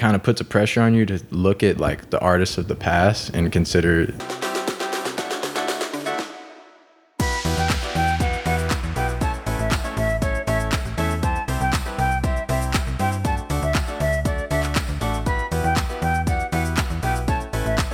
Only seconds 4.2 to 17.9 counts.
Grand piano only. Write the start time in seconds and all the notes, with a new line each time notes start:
4.42 G3 C4 E4 G4
4.80 G3 C4 E4 G4
5.18 A3 D4 E4 F#4
5.55 A3 D4 E4 F#4
6.06 A3 D4 E4 F#4
7.19 B3 E4 F#4 G4 B4
7.45 B3 E4 F#4 G4 B4
7.82 B3 E4 F#4 G4 D5
8.20 B3 E4 F#4 G4 B4
8.45 B3 E4 F#4 G4 B4
8.96 B3 E4 F#4 G4 B4
9.21 A3 C#4 E4 A4 C#5
9.46 A3 C#4 E4 A4 B4
9.84 A3 C#4 E4 A4 C#5
10.22 A3 C#4 E4 A4 C#5
10.47 A3 C#4 E4 A4 C#5
10.98 A3 C#4 E4 A4 E5
11.23 G3 C4 E4 G4 C5
11.48 G3 C4 E4 G4 C5
11.86 G3 C4 E4 G4 B4
12.24 G3 C4 E4 G4 C5
12.49 G3 C4 E4 G4 C5
12.99 G3 C4 E4 G4 C5
13.25 A3 D4 F#4 A4 D5
13.50 A3 D4 F#4 A4 D5
13.88 A3 D4 F#4 A4 D5
14.25 A3 D4 F#4 A4 D5
14.51 A3 D4 F#4 A4 D5
15.01 A3 D4 F#4 A4 D5
15.26 B3 E4 F#4 G4 B4
15.51 B3 E4 F#4 G4 B4
15.89 B3 E4 F#4 G4 B4
16.27 B3 E4 F#4 G4 D5
16.52 B3 E4 F#4 G4 B4
17.03 B3 E4 F#4 G4 B4
17.28 A3 C#4 E4 A4 C#5
17.53 A3 C#4 E4 A4 B4